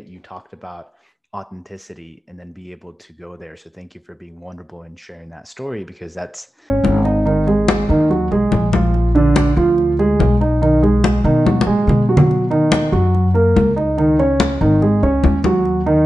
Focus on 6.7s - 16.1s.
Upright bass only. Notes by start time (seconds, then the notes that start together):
Already playing: G#1
6.84 G#1
7.89 D#2
8.31 B1
8.52 A#1
9.57 D2
10.19 B1
11.24 B2
11.67 A#2
11.87 B2
12.93 F#2
13.56 C#2
14.61 G#1
15.03 C#2
15.24 D#2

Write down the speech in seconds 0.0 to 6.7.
You talked about authenticity and then be able to go there. So thank you for being wonderful and sharing that story because that's